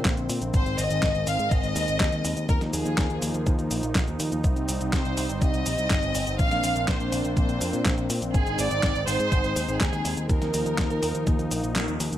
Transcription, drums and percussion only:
0.05 kick, snare, clap, closed hi-hat, cabasa
0.17 closed hi-hat, cabasa
0.29 open hi-hat, cabasa
0.42 closed hi-hat, cabasa
0.54 kick, closed hi-hat, cabasa
0.66 closed hi-hat, cabasa
0.78 open hi-hat, cabasa
0.91 closed hi-hat, cabasa
1.03 kick, snare, clap, closed hi-hat, cabasa
1.15 closed hi-hat, cabasa
1.27 open hi-hat, cabasa
1.39 closed hi-hat, cabasa
1.51 kick, closed hi-hat, cabasa
1.64 closed hi-hat, cabasa
1.76 open hi-hat, cabasa
1.88 closed hi-hat, cabasa
2.00 kick, snare, clap, closed hi-hat, cabasa
2.12 closed hi-hat, cabasa
2.25 open hi-hat, cabasa
2.37 closed hi-hat, cabasa
2.49 kick, closed hi-hat, cabasa
2.61 snare, closed hi-hat, cabasa
2.73 open hi-hat, cabasa
2.86 closed hi-hat, cabasa
2.98 kick, snare, clap, closed hi-hat, cabasa
3.10 closed hi-hat, cabasa
3.22 open hi-hat, cabasa
3.34 closed hi-hat, cabasa
3.47 kick, closed hi-hat, cabasa
3.59 closed hi-hat, cabasa
3.71 open hi-hat, cabasa
3.83 closed hi-hat, cabasa
3.95 kick, snare, clap, closed hi-hat, cabasa
4.08 closed hi-hat, cabasa
4.20 open hi-hat, cabasa
4.32 closed hi-hat, cabasa
4.44 kick, closed hi-hat, cabasa
4.56 closed hi-hat, cabasa
4.69 open hi-hat, cabasa
4.81 closed hi-hat, cabasa
4.93 kick, snare, clap, closed hi-hat, cabasa
5.05 closed hi-hat, cabasa
5.17 open hi-hat, cabasa
5.30 closed hi-hat, cabasa
5.42 kick, closed hi-hat, cabasa
5.54 closed hi-hat, cabasa
5.66 open hi-hat, cabasa
5.78 closed hi-hat, cabasa
5.90 kick, snare, clap, closed hi-hat, cabasa
6.03 closed hi-hat, cabasa
6.15 open hi-hat, cabasa
6.27 closed hi-hat, cabasa
6.39 kick, closed hi-hat, cabasa
6.51 snare, closed hi-hat, cabasa
6.64 open hi-hat, cabasa
6.76 closed hi-hat, cabasa
6.88 kick, snare, clap, closed hi-hat, cabasa
7.00 closed hi-hat, cabasa
7.12 open hi-hat, cabasa
7.25 closed hi-hat, cabasa
7.37 kick, closed hi-hat, cabasa
7.49 closed hi-hat, cabasa
7.61 open hi-hat, cabasa
7.73 closed hi-hat, cabasa
7.86 kick, snare, clap, closed hi-hat, cabasa
7.98 closed hi-hat, cabasa
8.10 open hi-hat, cabasa
8.22 closed hi-hat, cabasa
8.34 kick, closed hi-hat, cabasa
8.47 closed hi-hat, cabasa
8.59 open hi-hat, cabasa
8.71 closed hi-hat, cabasa
8.83 kick, snare, clap, closed hi-hat, cabasa
8.95 closed hi-hat, cabasa
9.08 open hi-hat, cabasa
9.20 closed hi-hat, cabasa
9.32 kick, closed hi-hat, cabasa
9.44 closed hi-hat, cabasa
9.56 open hi-hat, cabasa
9.69 closed hi-hat, cabasa
9.81 kick, snare, clap, closed hi-hat, cabasa
9.93 closed hi-hat, cabasa
10.05 open hi-hat, cabasa
10.17 closed hi-hat, cabasa
10.29 kick, closed hi-hat, cabasa
10.42 snare, closed hi-hat, cabasa
10.54 open hi-hat, cabasa
10.66 closed hi-hat, cabasa
10.78 kick, snare, clap, closed hi-hat, cabasa
10.90 closed hi-hat, cabasa
11.03 open hi-hat, cabasa
11.15 closed hi-hat, cabasa
11.27 kick, closed hi-hat, cabasa
11.39 closed hi-hat, cabasa
11.51 open hi-hat, cabasa
11.64 closed hi-hat, cabasa
11.76 snare, clap, closed hi-hat, cabasa
11.88 closed hi-hat, cabasa
12.00 open hi-hat, cabasa
12.12 closed hi-hat, cabasa

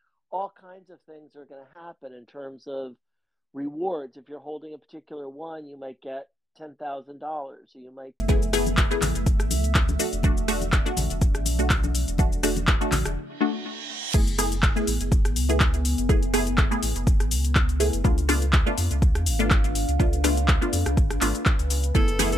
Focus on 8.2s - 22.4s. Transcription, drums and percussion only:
8.28 kick, closed hi-hat, high conga, shaker
8.42 shaker
8.53 cross-stick, open hi-hat, shaker
8.66 closed hi-hat, high conga, shaker
8.77 kick, clap, closed hi-hat, shaker
8.91 shaker
9.01 clap, open hi-hat, high conga, low conga, shaker
9.15 closed hi-hat, shaker
9.26 kick, closed hi-hat, shaker
9.40 cross-stick, shaker
9.51 open hi-hat, high conga, shaker
9.64 closed hi-hat, shaker
9.75 kick, clap, closed hi-hat, shaker
9.89 high conga, shaker
10.00 open hi-hat, shaker
10.13 closed hi-hat, shaker
10.23 kick, closed hi-hat, high conga, shaker
10.37 shaker
10.48 cross-stick, open hi-hat, shaker
10.61 closed hi-hat, high conga, shaker
10.72 kick, clap, closed hi-hat, shaker
10.86 shaker
10.97 open hi-hat, high conga, low conga, shaker
11.10 closed hi-hat, shaker
11.21 kick, closed hi-hat, shaker
11.35 cross-stick, shaker
11.45 open hi-hat, high conga, shaker
11.59 closed hi-hat, shaker
11.70 kick, clap, closed hi-hat, shaker
11.84 high conga, shaker
11.95 open hi-hat, shaker
12.08 closed hi-hat, shaker
12.18 kick, closed hi-hat, high conga, shaker
12.33 shaker
12.43 cross-stick, open hi-hat, shaker
12.57 closed hi-hat, high conga, shaker
12.67 kick, clap, closed hi-hat, shaker
12.81 shaker
12.92 clap, open hi-hat, high conga, low conga, shaker
13.06 cross-stick, closed hi-hat, shaker
14.14 kick, crash, shaker
14.27 closed hi-hat, shaker
14.39 cross-stick, open hi-hat, shaker
14.52 closed hi-hat, shaker
14.63 kick, clap, shaker
14.77 shaker
14.87 open hi-hat, shaker
15.01 closed hi-hat, shaker
15.12 kick, shaker
15.25 cross-stick, closed hi-hat, shaker
15.36 open hi-hat, shaker
15.49 closed hi-hat, shaker
15.60 kick, clap, shaker
15.74 closed hi-hat, shaker
15.85 open hi-hat, shaker
15.98 closed hi-hat, shaker
16.09 kick, shaker
16.23 closed hi-hat, shaker
16.34 cross-stick, open hi-hat, shaker
16.47 closed hi-hat, shaker
16.58 kick, clap, shaker
16.72 shaker
16.83 open hi-hat, shaker
16.96 closed hi-hat, shaker
17.07 kick, shaker
17.20 cross-stick, closed hi-hat, shaker
17.31 open hi-hat, shaker
17.45 closed hi-hat, shaker
17.55 kick, clap, shaker
17.69 closed hi-hat, shaker
17.80 open hi-hat, shaker
17.93 closed hi-hat, shaker
18.05 kick, shaker
18.18 closed hi-hat, shaker
18.29 cross-stick, open hi-hat, shaker
18.42 closed hi-hat, shaker
18.53 kick, clap, shaker
18.67 shaker
18.78 open hi-hat, shaker
18.91 closed hi-hat, shaker
19.02 kick, shaker
19.15 cross-stick, closed hi-hat, shaker
19.26 open hi-hat, shaker
19.40 closed hi-hat, shaker
19.50 kick, clap, shaker
19.64 closed hi-hat, shaker
19.75 open hi-hat, shaker
19.89 closed hi-hat, shaker
20.00 kick, shaker
20.13 closed hi-hat, shaker
20.24 cross-stick, open hi-hat, shaker
20.37 closed hi-hat, shaker
20.48 kick, clap, shaker
20.62 shaker
20.73 open hi-hat, shaker
20.86 cross-stick, closed hi-hat, shaker
20.97 kick, shaker
21.10 cross-stick, closed hi-hat, shaker
21.21 clap, open hi-hat, shaker
21.35 closed hi-hat, shaker
21.45 kick, clap, shaker
21.59 closed hi-hat, shaker
21.70 open hi-hat, shaker
21.84 closed hi-hat, shaker
21.95 kick, shaker
22.08 closed hi-hat, shaker
22.19 cross-stick, open hi-hat, high conga, shaker
22.32 closed hi-hat, shaker

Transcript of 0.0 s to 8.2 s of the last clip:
all kinds of things are going to happen in terms of rewards. If you're holding a particular one, you might get ten thousand dollars, or you might